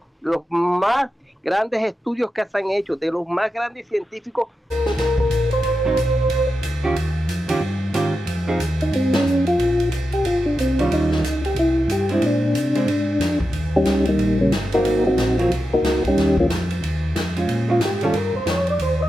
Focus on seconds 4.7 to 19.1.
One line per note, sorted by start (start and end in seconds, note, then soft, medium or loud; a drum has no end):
4.70 4.97 C#2 medium
4.70 4.87 A#4 medium
4.86 4.92 G#4 medium
4.86 snare soft
4.98 5.30 C2 medium
4.98 5.18 A#4 loud
4.98 snare soft
4.98 ride medium
5.18 5.50 A#4 medium
5.18 kick medium
5.30 5.62 A#1 medium
5.30 hi-hat pedal medium
5.30 ride medium
5.51 6.47 C5 loud
5.51 ride soft
5.63 5.95 A1 medium
5.63 ride medium
5.85 5.96 F#3 medium
5.85 5.96 C4 medium
5.85 5.97 D#4 medium
5.97 6.29 B1 medium
5.97 hi-hat pedal medium
5.97 ride medium
6.29 6.61 C2 medium
6.29 ride medium
6.62 6.94 D2 medium
6.62 hi-hat pedal medium
6.62 ride medium
6.83 6.94 D#3 medium
6.83 6.95 C#4 medium
6.83 6.95 F4 medium
6.83 6.95 G4 medium
6.95 7.27 D#2 medium
6.95 ride medium
7.27 7.47 F2 medium
7.27 hi-hat pedal medium
7.27 ride medium
7.48 7.55 F2 soft
7.48 7.60 D#3 medium
7.48 7.60 C#4 medium
7.48 7.60 F4 medium
7.48 7.61 G4 medium
7.48 ride medium
7.61 7.93 G2 medium
7.93 8.26 G#2 medium
7.93 8.12 D#3 medium
7.93 8.13 C#4 medium
7.93 8.13 F4 medium
7.93 8.13 G4 medium
7.93 hi-hat pedal medium
7.93 ride medium
8.26 8.58 F2 medium
8.26 ride medium
8.47 8.59 F3 medium
8.47 8.59 C4 medium
8.47 8.59 D#4 medium
8.47 8.60 G#4 medium
8.59 8.91 D#2 medium
8.59 hi-hat pedal medium
8.59 ride medium
8.81 8.94 D#4 medium
8.81 ride soft
8.92 9.24 G2 medium
8.92 9.15 C4 medium
8.92 ride medium
9.13 9.45 C#4 loud
9.13 snare medium
9.13 ride medium
9.25 9.57 F2 medium
9.25 hi-hat pedal soft
9.47 9.89 F4 loud
9.47 ride soft
9.58 9.90 A#1 medium
9.58 ride medium
9.80 ride soft
9.91 10.23 C2 medium
9.91 hi-hat pedal medium
9.91 ride medium
10.12 10.26 G4 loud
10.12 ride soft
10.25 10.57 G#1 medium
10.25 10.46 F4 loud
10.25 ride medium
10.46 10.58 D4 medium
10.57 10.89 C2 medium
10.57 10.80 C4 medium
10.57 hi-hat pedal medium
10.57 ride medium
10.79 11.21 D#3 medium
10.79 11.22 G3 medium
10.79 11.22 C#4 medium
10.79 10.86 D4 medium
10.79 11.22 F4 medium
10.79 ride soft
10.90 11.22 D#2 medium
10.90 11.41 D#4 loud
10.90 ride medium
11.12 snare soft
11.22 11.55 C#2 medium
11.22 hi-hat pedal medium
11.22 ride medium
11.45 11.58 G4 medium
11.45 ride soft
11.56 11.88 C2 medium
11.56 11.92 E4 medium
11.56 ride medium
11.88 12.20 G2 medium
11.88 12.11 G4 medium
11.88 hi-hat pedal medium
11.88 ride medium
12.09 12.53 G#3 medium
12.09 12.53 C4 medium
12.09 12.53 D4 medium
12.09 ride soft
12.14 12.24 E4 medium
12.22 12.54 A#2 medium
12.22 ride medium
12.26 13.39 D4 medium
12.54 12.86 C3 medium
12.54 hi-hat pedal medium
12.54 ride medium
12.75 12.87 G#3 medium
12.75 12.87 C4 medium
12.75 12.87 D4 medium
12.75 ride soft
12.87 13.19 G#2 medium
12.87 ride medium
13.19 13.39 F2 medium
13.19 snare soft
13.19 hi-hat pedal soft
13.19 ride medium
13.40 13.47 F2 soft
13.40 kick medium
13.52 13.85 D#2 medium
13.52 ride medium
13.76 14.06 G3 medium
13.76 14.06 C#4 medium
13.76 14.06 D#4 medium
13.76 14.06 G4 medium
13.85 14.18 C#2 medium
13.85 snare medium
13.85 hi-hat pedal soft
13.85 ride medium
14.05 14.38 D#3 medium
14.05 14.38 G3 medium
14.05 14.38 A#3 medium
14.05 14.38 D#4 medium
14.05 ride soft
14.18 14.50 A#1 medium
14.18 ride medium
14.41 14.53 C#3 medium
14.41 14.53 G3 medium
14.41 14.53 A#3 medium
14.41 14.52 C#4 medium
14.51 14.83 G1 medium
14.51 snare medium
14.51 hi-hat pedal medium
14.51 ride medium
14.72 15.16 F#3 medium
14.72 15.16 A#3 medium
14.72 15.04 A#3 medium
14.72 15.17 C4 medium
14.72 15.04 D#4 medium
14.72 15.04 F#4 medium
14.72 15.04 A#4 medium
14.72 ride soft
14.83 15.16 G#1 medium
14.83 ride medium
15.07 15.37 F#3 medium
15.07 15.37 C4 medium
15.07 15.37 D#4 medium
15.07 15.37 F#4 medium
15.16 15.49 A#1 medium
15.16 snare medium
15.16 hi-hat pedal soft
15.16 ride medium
15.39 15.51 F3 medium
15.39 15.50 F#3 medium
15.39 15.51 A#3 medium
15.39 15.51 C4 medium
15.39 15.51 F4 medium
15.39 ride soft
15.51 15.69 C2 medium
15.51 ride medium
15.71 15.77 C2 soft
15.71 16.03 A#3 medium
15.71 16.03 D#4 medium
15.71 16.03 F#4 medium
15.71 16.03 A#4 loud
15.82 16.02 C#2 medium
15.82 snare medium
15.82 hi-hat pedal medium
15.82 ride medium
16.04 16.10 C#2 soft
16.04 16.37 G3 medium
16.04 16.37 C#4 medium
16.04 16.37 D#4 medium
16.04 16.36 G4 medium
16.04 kick soft
16.04 ride soft
16.16 16.48 D#2 medium
16.16 snare soft
16.16 ride medium
16.37 16.47 F3 medium
16.37 16.47 A#3 medium
16.37 16.47 C#4 medium
16.37 16.47 F4 medium
16.37 kick soft
16.49 16.81 F2 medium
16.49 snare medium
16.49 hi-hat pedal medium
16.49 ride medium
16.71 ride soft
16.83 17.14 D#2 medium
16.83 ride medium
17.15 17.47 F2 medium
17.15 snare medium
17.15 hi-hat pedal soft
17.15 ride medium
17.36 17.67 G#3 soft
17.36 17.68 C#4 soft
17.36 17.69 F4 medium
17.36 ride soft
17.48 17.80 A#2 medium
17.48 ride medium
17.69 17.80 G#3 medium
17.69 17.80 C#4 medium
17.69 17.81 F4 medium
17.69 17.82 F4 medium
17.80 18.12 G#2 medium
17.80 snare medium
17.80 hi-hat pedal soft
17.80 ride medium
17.85 18.03 G4 medium
18.01 18.13 D#3 medium
18.01 18.14 G3 medium
18.01 18.14 C#4 medium
18.01 18.14 F4 medium
18.01 18.15 A4 medium
18.01 ride soft
18.14 18.33 G2 medium
18.14 18.35 A#4 medium
18.14 ride medium
18.34 18.40 G2 soft
18.34 18.47 C5 medium
18.46 18.78 F2 medium
18.46 snare medium
18.46 hi-hat pedal medium
18.46 ride medium
18.50 18.68 C#5 medium
18.67 18.81 D5 loud
18.67 ride soft
18.79 19.09 D#2 medium
18.79 19.01 C5 medium
18.79 ride medium
19.02 19.09 D#5 loud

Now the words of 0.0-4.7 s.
los más grandes estudios que se han hecho, de los más grandes científicos